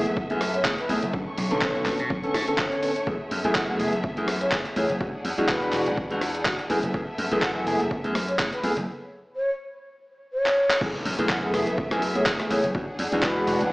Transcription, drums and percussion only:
0.06 closed hi-hat
0.17 kick
0.30 closed hi-hat
0.41 cross-stick, open hi-hat
0.54 closed hi-hat
0.65 kick, clap
0.78 closed hi-hat
0.89 open hi-hat
1.03 closed hi-hat
1.13 kick
1.38 open hi-hat
1.51 closed hi-hat
1.62 kick, clap
1.75 closed hi-hat
1.86 kick, clap, open hi-hat
1.99 closed hi-hat
2.10 kick
2.24 closed hi-hat
2.34 cross-stick, open hi-hat
2.48 closed hi-hat
2.58 kick, clap
2.72 closed hi-hat
2.83 open hi-hat
2.96 closed hi-hat
3.07 kick
3.31 open hi-hat
3.44 closed hi-hat
3.55 kick, clap
3.79 open hi-hat
3.93 closed hi-hat
4.04 kick
4.17 closed hi-hat
4.28 cross-stick, open hi-hat
4.41 closed hi-hat
4.52 kick, clap
4.65 closed hi-hat
4.76 open hi-hat
4.90 closed hi-hat
5.01 kick
5.25 open hi-hat
5.38 closed hi-hat
5.49 kick, clap
5.62 closed hi-hat
5.73 clap, open hi-hat
5.86 closed hi-hat
5.97 kick
6.10 closed hi-hat
6.21 cross-stick, open hi-hat
6.35 closed hi-hat
6.45 kick, clap
6.59 closed hi-hat
6.70 open hi-hat
6.83 closed hi-hat
6.94 kick
7.18 open hi-hat
7.32 closed hi-hat
7.42 kick, clap
7.67 open hi-hat
7.80 closed hi-hat
7.91 kick
8.04 closed hi-hat
8.15 cross-stick, open hi-hat
8.29 closed hi-hat
8.39 kick, clap
8.53 closed hi-hat
8.63 open hi-hat
8.77 closed hi-hat
10.46 clap
10.70 clap
10.81 kick, crash
11.05 open hi-hat
11.19 closed hi-hat
11.29 kick, clap
11.54 cross-stick, open hi-hat
11.67 closed hi-hat
11.78 kick
11.91 cross-stick, closed hi-hat
12.02 open hi-hat
12.15 closed hi-hat
12.26 kick, clap
12.40 cross-stick, closed hi-hat
12.51 open hi-hat
12.64 closed hi-hat
12.75 kick
12.99 open hi-hat
13.12 closed hi-hat
13.23 kick, clap
13.47 open hi-hat
13.61 closed hi-hat

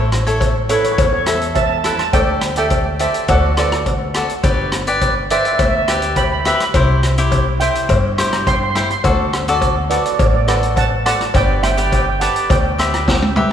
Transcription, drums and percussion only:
0.12 cross-stick, closed hi-hat
0.27 closed hi-hat
0.40 kick, closed hi-hat, cowbell
0.69 closed hi-hat
0.84 closed hi-hat
0.98 kick, closed hi-hat, cowbell
1.26 cross-stick, closed hi-hat
1.41 closed hi-hat
1.55 kick, closed hi-hat, cowbell
1.84 cross-stick, closed hi-hat
1.99 cross-stick, closed hi-hat
2.13 kick, closed hi-hat, cowbell
2.41 cross-stick, closed hi-hat
2.56 closed hi-hat
2.70 kick, closed hi-hat, cowbell
2.99 closed hi-hat
3.14 closed hi-hat
3.28 kick, closed hi-hat, cowbell
3.57 cross-stick, closed hi-hat
3.72 cross-stick, closed hi-hat
3.86 kick, closed hi-hat, cowbell
4.14 cross-stick, closed hi-hat
4.29 closed hi-hat
4.44 kick, closed hi-hat, cowbell
4.72 cross-stick, closed hi-hat
4.87 closed hi-hat
5.01 kick, closed hi-hat, cowbell
5.30 closed hi-hat
5.45 closed hi-hat
5.59 kick, closed hi-hat, cowbell
5.88 cross-stick, closed hi-hat
6.02 closed hi-hat
6.16 kick, closed hi-hat, cowbell
6.45 cross-stick, closed hi-hat
6.60 cross-stick, closed hi-hat
6.74 kick, closed hi-hat, cowbell
7.03 cross-stick, closed hi-hat
7.18 closed hi-hat
7.32 kick, closed hi-hat, cowbell
7.60 closed hi-hat
7.75 closed hi-hat
7.89 kick, closed hi-hat, cowbell
8.18 cross-stick, closed hi-hat
8.33 cross-stick, closed hi-hat
8.47 kick, closed hi-hat, cowbell
8.75 cross-stick, closed hi-hat
8.90 closed hi-hat
9.04 kick, closed hi-hat, cowbell
9.33 cross-stick, closed hi-hat
9.48 closed hi-hat
9.61 kick, closed hi-hat, cowbell
9.90 closed hi-hat
10.06 closed hi-hat
10.19 kick, closed hi-hat, cowbell
10.48 cross-stick, closed hi-hat
10.63 closed hi-hat
10.76 kick, closed hi-hat, cowbell
11.06 cross-stick, closed hi-hat
11.21 cross-stick, closed hi-hat
11.34 kick, closed hi-hat, cowbell
11.63 cross-stick, closed hi-hat
11.78 closed hi-hat
11.92 kick, closed hi-hat, cowbell
12.21 closed hi-hat
12.36 closed hi-hat
12.50 kick, closed hi-hat, cowbell
12.79 cross-stick, closed hi-hat
12.94 cross-stick, closed hi-hat
13.08 kick, snare, cowbell
13.22 high tom
13.36 mid tom

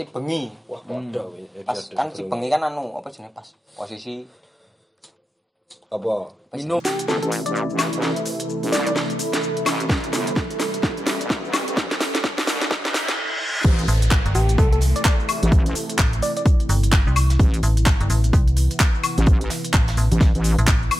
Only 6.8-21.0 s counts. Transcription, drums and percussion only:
6.85 snare, open hi-hat, shaker
6.99 closed hi-hat, shaker
7.08 snare, shaker
7.23 closed hi-hat, shaker
7.32 open hi-hat, shaker
7.46 closed hi-hat, shaker
7.56 shaker
7.70 shaker
7.79 snare, open hi-hat, high woodblock, shaker
7.93 closed hi-hat, shaker
8.02 snare, shaker
8.16 closed hi-hat, shaker
8.26 open hi-hat, shaker
8.40 closed hi-hat, shaker
8.49 shaker
8.63 open hi-hat, shaker
8.73 snare, open hi-hat, shaker
8.87 closed hi-hat, shaker
8.96 snare, shaker
9.10 closed hi-hat, shaker
9.19 open hi-hat, shaker
9.33 snare, closed hi-hat, shaker
9.43 shaker
9.57 closed hi-hat, shaker
9.66 snare, open hi-hat, high woodblock, shaker
9.80 closed hi-hat, shaker
9.89 kick, snare, shaker
10.04 closed hi-hat, shaker
10.13 snare, open hi-hat, shaker
10.27 closed hi-hat, shaker
10.36 kick, snare, shaker
10.50 closed hi-hat, shaker
10.60 snare, open hi-hat, shaker
10.74 closed hi-hat, shaker
10.83 kick, snare, shaker
10.97 closed hi-hat, shaker
11.07 snare, open hi-hat, shaker
11.21 closed hi-hat, shaker
11.30 kick, snare, shaker
11.45 shaker
11.54 snare, open hi-hat, high woodblock, shaker
11.68 closed hi-hat, shaker
11.77 kick, snare, shaker
11.91 snare, closed hi-hat, shaker
12.01 snare, open hi-hat, shaker
12.15 snare, closed hi-hat, shaker
12.24 kick, snare, shaker
12.38 snare, open hi-hat, shaker
12.47 snare, open hi-hat, shaker
12.62 snare, closed hi-hat, shaker
12.71 kick, snare, shaker
12.85 snare, closed hi-hat, shaker
12.94 snare, open hi-hat, shaker
13.08 snare, closed hi-hat, shaker
13.64 kick, closed hi-hat, crash, shaker
13.79 closed hi-hat, shaker
13.87 closed hi-hat, open hi-hat, shaker
14.02 closed hi-hat, shaker
14.11 kick, snare, clap, closed hi-hat, shaker
14.26 closed hi-hat, shaker
14.35 closed hi-hat, open hi-hat, shaker
14.49 closed hi-hat, shaker
14.58 kick, closed hi-hat, shaker
14.72 closed hi-hat, shaker
14.81 closed hi-hat, open hi-hat, shaker
14.96 closed hi-hat, shaker
15.05 kick, snare, clap, closed hi-hat, shaker
15.20 shaker
15.29 closed hi-hat, open hi-hat, high woodblock, shaker
15.43 closed hi-hat, shaker
15.52 kick, closed hi-hat, shaker
15.66 closed hi-hat, shaker
15.75 closed hi-hat, open hi-hat, shaker
15.90 closed hi-hat, shaker
15.99 kick, snare, clap, closed hi-hat, shaker
16.13 closed hi-hat, shaker
16.22 closed hi-hat, open hi-hat, shaker
16.37 closed hi-hat, shaker
16.46 kick, closed hi-hat, shaker
16.60 closed hi-hat, shaker
16.69 closed hi-hat, open hi-hat, shaker
16.83 closed hi-hat, shaker
16.92 kick, snare, clap, closed hi-hat, shaker
17.07 shaker
17.16 closed hi-hat, open hi-hat, high woodblock, shaker
17.30 snare, closed hi-hat, shaker
17.39 kick, closed hi-hat, shaker
17.54 closed hi-hat, shaker
17.63 closed hi-hat, open hi-hat, shaker
17.77 closed hi-hat, shaker
17.86 kick, snare, clap, closed hi-hat, shaker
18.01 closed hi-hat, shaker
18.10 closed hi-hat, open hi-hat, shaker
18.24 closed hi-hat, shaker
18.33 kick, closed hi-hat, shaker
18.48 closed hi-hat, shaker
18.57 closed hi-hat, open hi-hat, shaker
18.71 closed hi-hat, shaker
18.80 kick, snare, clap, closed hi-hat, shaker
18.95 shaker
19.03 closed hi-hat, open hi-hat, high woodblock, shaker
19.18 closed hi-hat, shaker
19.26 kick, closed hi-hat, shaker
19.41 closed hi-hat, shaker
19.50 snare, closed hi-hat, open hi-hat, shaker
19.65 closed hi-hat, shaker
19.74 kick, clap, closed hi-hat, shaker
19.88 snare, closed hi-hat, shaker
19.97 open hi-hat, shaker
20.12 closed hi-hat, shaker
20.21 kick, snare, closed hi-hat, shaker
20.35 closed hi-hat, shaker
20.44 closed hi-hat, open hi-hat, shaker
20.59 closed hi-hat, shaker
20.67 kick, snare, clap, closed hi-hat, shaker
20.82 shaker
20.91 closed hi-hat, open hi-hat, high woodblock, shaker

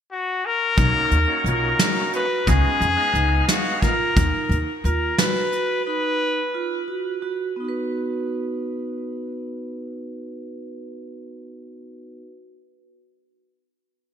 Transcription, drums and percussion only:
0.77 kick, closed hi-hat
1.11 closed hi-hat
1.46 closed hi-hat
1.79 snare, closed hi-hat
2.13 closed hi-hat
2.47 kick, closed hi-hat
2.81 closed hi-hat
3.15 closed hi-hat
3.48 snare, closed hi-hat
3.82 kick, closed hi-hat
4.16 kick, closed hi-hat
4.51 closed hi-hat
4.85 closed hi-hat
5.18 snare, closed hi-hat
5.52 closed hi-hat

